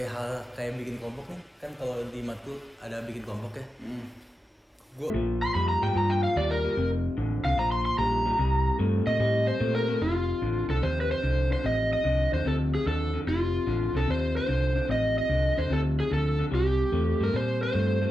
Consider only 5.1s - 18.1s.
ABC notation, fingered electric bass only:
X:1
M:4/4
L:1/8
Q:"Swing" 1/4=148
K:Fmix
V:1 name="Fingered electric bass" clef=bass
B,,,2 F,, _A,, G,,2 E,,2 | F,,,2 A,,, C,, B,,,2 B,,,2 | C,,2 G,, B,, A,,2 B,,2 | F,,,2 A,,, C,, E,,2 C,,2 |
A,,,2 C,, E,, D,,2 E,,2 | F,,,2 A,,, C,, E,,2 C,,2 | A,,,2 C,, E,, D,,2 D,,2 | C,,2 =E,, G,, B,,2 G,,2 |]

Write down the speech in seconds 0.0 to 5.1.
hal kayak bikin kelompok nih. Kan kalau di matkul ada bikin kelompok ya. Hmm. Gue